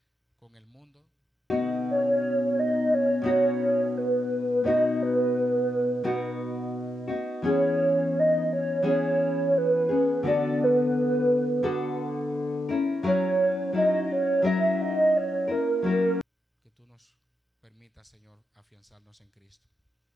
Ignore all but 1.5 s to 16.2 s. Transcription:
1.50 3.21 B2 soft
1.50 3.23 B3 medium
1.50 3.23 D#4 medium
1.50 3.24 F#4 medium
1.91 2.61 C#5 loud
2.59 2.96 D#5 loud
2.94 3.27 C#5 loud
3.22 4.63 B2 medium
3.22 4.65 B3 medium
3.22 4.65 D#4 medium
3.26 4.65 F#4 medium
3.26 3.99 C#5 loud
3.98 4.67 B4 medium
4.64 6.03 B2 medium
4.64 6.04 B3 medium
4.64 6.04 D#4 medium
4.64 6.04 F#4 medium
4.64 5.04 D#5 loud
5.02 6.41 B4 medium
6.04 7.09 B2 medium
6.04 7.10 B3 medium
6.04 7.08 D#4 medium
6.04 7.06 F#4 medium
7.08 7.42 B3 soft
7.08 7.44 D#4 soft
7.08 7.44 F#4 medium
7.42 8.82 E3 medium
7.42 8.83 B3 medium
7.42 8.83 C#4 medium
7.42 8.83 G#4 medium
7.49 8.21 C#5 loud
8.19 8.52 D#5 medium
8.53 8.84 C#5 loud
8.83 9.89 E3 medium
8.83 9.91 B3 medium
8.83 9.89 C#4 medium
8.83 9.88 G#4 medium
8.87 9.59 C#5 loud
9.58 10.26 B4 medium
9.89 10.23 B3 soft
9.89 10.25 C#4 soft
9.89 10.24 G#4 medium
10.23 11.62 D3 medium
10.23 11.62 B3 medium
10.23 11.63 F#4 medium
10.27 11.63 A4 medium
10.27 10.65 D5 loud
10.64 12.02 B4 medium
11.63 12.69 D3 medium
11.63 12.69 B3 medium
11.63 12.70 F#4 medium
11.63 12.68 A4 medium
12.69 13.02 C#4 soft
12.69 13.03 E4 medium
12.69 13.03 A#4 medium
13.03 13.72 F#3 medium
13.03 13.73 C#4 medium
13.03 13.73 E4 medium
13.03 13.75 A#4 medium
13.03 13.72 C#5 loud
13.73 14.42 F#3 medium
13.73 14.42 C#4 medium
13.73 14.42 E4 medium
13.73 14.44 A#4 medium
13.73 14.14 D#5 medium
14.12 14.48 C#5 loud
14.42 15.52 F#3 medium
14.42 15.49 C#4 medium
14.42 15.48 E4 medium
14.42 15.48 A#4 medium
14.46 14.81 E5 loud
14.82 15.19 D#5 loud
15.17 15.51 C#5 medium
15.48 15.83 C#4 soft
15.48 15.84 E4 soft
15.48 15.84 A#4 medium
15.48 16.21 A#4 medium
15.83 16.21 F#3 medium
15.83 16.21 C#4 medium
15.83 16.21 E4 medium
15.83 16.21 A#4 medium

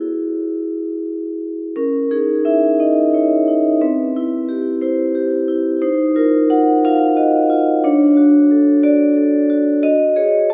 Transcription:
0.00 0.66 E4 medium
0.00 1.71 F#4 soft
0.00 1.71 G#4 soft
1.76 3.77 C#4 medium
1.76 2.11 A#4 medium
2.11 2.66 D#4 soft
2.11 2.45 G#4 medium
2.45 3.00 E4 soft
2.45 2.79 E5 medium
2.80 3.34 D#4 soft
2.80 3.14 D#5 medium
3.14 3.68 E4 soft
3.14 3.81 C#5 medium
3.48 3.81 D#4 soft
3.81 5.78 C4 medium
3.81 4.82 B4 medium
4.16 4.69 E4 soft
4.49 5.02 G4 soft
4.82 5.35 E4 soft
4.82 5.81 C5 medium
5.15 5.68 G4 soft
5.48 5.82 E4 soft
5.82 7.81 D#4 medium
5.82 6.16 C5 medium
6.16 6.70 F4 medium
6.16 6.50 A#4 medium
6.50 7.04 F#4 medium
6.50 6.84 F#5 medium
6.85 7.38 F4 medium
6.85 7.18 F5 medium
7.17 7.71 F#4 soft
7.17 7.85 D#5 medium
7.50 7.84 F4 medium
7.84 9.80 D4 medium
7.84 8.84 C#5 medium
8.17 8.71 F#4 medium
8.51 9.04 A4 medium
8.83 9.37 F#4 medium
8.83 9.84 D5 medium
9.17 9.70 A4 medium
9.50 9.82 F#4 medium
9.83 10.54 F#4 medium
9.83 10.17 D#5 loud
10.16 10.54 G#4 medium
10.16 10.51 C#5 medium
10.50 10.54 A4 medium
10.50 10.54 A5 loud

